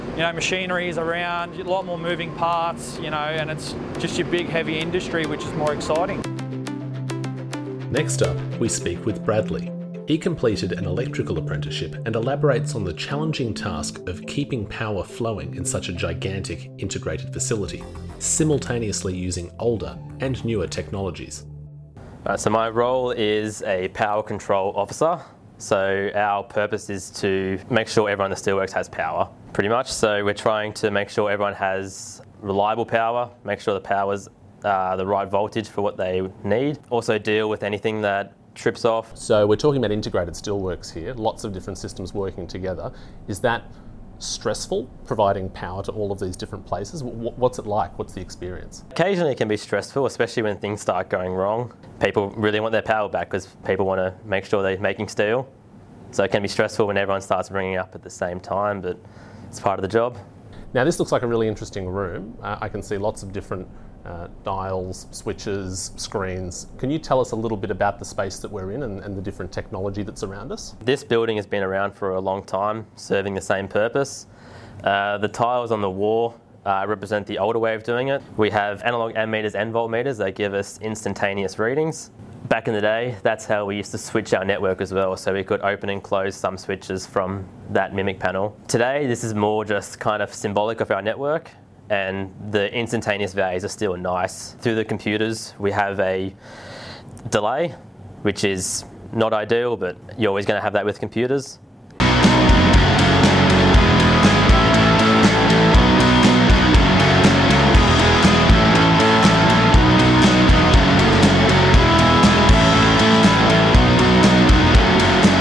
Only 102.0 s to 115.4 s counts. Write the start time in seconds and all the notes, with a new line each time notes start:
102.00 B1 B2 F#3 B3 D#4 F#4
102.23 B1 B2 F#3 B3 D#4 F#4, snare, clap, ride
102.48 F1 B2 F#3 B3 D#4 F#4, kick, ride
102.73 F#1 F#2 C#3 F#3 A3 C#4 F#4, kick, ride
102.97 F#1 F#2 C#3 F#3 A3 C#4 F#4, ride
103.23 F#1 F#2 C#3 F#3 A3 C#4 F#4, snare, clap, ride
103.49 F#1 F#2 C#3 F#3 A3 C#4 F#4, ride
103.74 E1 E2 B2 E3 G#3 B3 E4 G#4, kick, ride
103.98 E2 B2 E3 G#3 B3 E4 G#4, ride
104.23 G#1 E2 B2 E3 G#3 B3 E4 G#4, snare, clap, ride
104.48 A1 A2 E3 A3 C#4 E4 A4, kick, ride
104.73 A1 A2 E3 A3 C#4 E4 A4, ride
104.98 A2 E3 A3 C#4 E4 A4, ride
105.23 A1 A2 E3 A3 C#4 E4 A4, snare, clap, ride
105.48 A1 A2 E3 A3 C#4 E4 A4, ride
105.72 B1 B2 F#3 B3 D#4 F#4, kick, ride
105.98 B1 B2 F#3 B3 D#4 F#4, ride
106.23 B1 B2 F#3 B3 D#4 F#4, snare, clap, ride
106.48 B1 B2 F#3 B3 D#4 F#4, kick, ride
106.73 F#1 F#2 C#3 F#3 A3 C#4 F#4, kick, ride
106.98 F#1 F#2 C#3 F#3 A3 C#4 F#4, ride
107.23 F#1 F#2 C#3 F#3 A3 C#4 F#4, snare, clap, ride
107.48 C#2 F#2 C#3 F#3 A3 C#4 F#4, ride
107.72 E1 E2 B2 E3 G#3 B3 E4 G#4, kick, crash
107.98 E2 B2 E3 G#3 B3 E4 G#4, ride
108.22 E1 E2 B2 E3 G#3 B3 E4 G#4, snare, clap, ride
108.48 A1 A2 E3 A3 C#4 E4 A4, kick, ride
108.73 A1 A2 E3 A3 C#4 E4 A4, ride
108.98 A2 E3 A3 C#4 E4 A4, ride
109.23 A1 A2 E3 A3 C#4 E4 A4, snare, clap, ride
109.48 A#1 A2 E3 A3 C#4 E4 A4, ride
109.73 B1 B2 F#3 B3 D#4 F#4, kick, ride
109.98 B1 B2 F#3 B3 D#4 F#4, ride
110.22 B1 B2 F#3 B3 D#4 F#4, snare, clap, ride
110.47 E1 B2 F#3 B3 D#4 F#4, kick, ride
110.73 F#1 F#2 C#3 F#3 A3 C#4 F#4, kick, ride
110.97 F#1 F#2 C#3 F#3 A3 C#4 F#4, ride
111.11 snare
111.22 F#1 F#2 C#3 F#3 A3 C#4 F#4, snare, clap, ride
111.47 F#1 F#2 C#3 F#3 A3 C#4 F#4, ride
111.73 E1 E2 B2 E3 G#3 B3 E4, kick, ride
111.98 E2 B2 E3 G#3 B3 E4, ride
112.23 E1 E2 B2 E3 G#3 B3 E4, snare, clap, ride
112.48 A1 A2 E3 A3 C#4 E4, kick, crash
112.73 A1 A2 E3 A3 C#4 E4
112.98 A2 E3 A3 C#4 E4, ride
113.13 snare
113.23 A1 A2 E3 A3 C#4 E4, snare, clap, ride
113.48 A1 A2 E3 A3 C#4 E4, ride
113.73 B1 B2 F#3 B3 D#4 F#4, kick, ride
113.98 B1 B2 F#3 B3 D#4 F#4, ride
114.23 B1 B2 F#3 B3 D#4 F#4, snare, clap, ride
114.48 E1 B2 F#3 B3 D#4 F#4, kick, ride
114.73 F#1 F#2 C#3 F#3 A3 C#4 F#4, kick, ride
114.99 F#1 F#2 C#3 F#3 A3 C#4 F#4, ride
115.24 F#1 F#2 C#3 F#3 A3 C#4 F#4, snare, clap, ride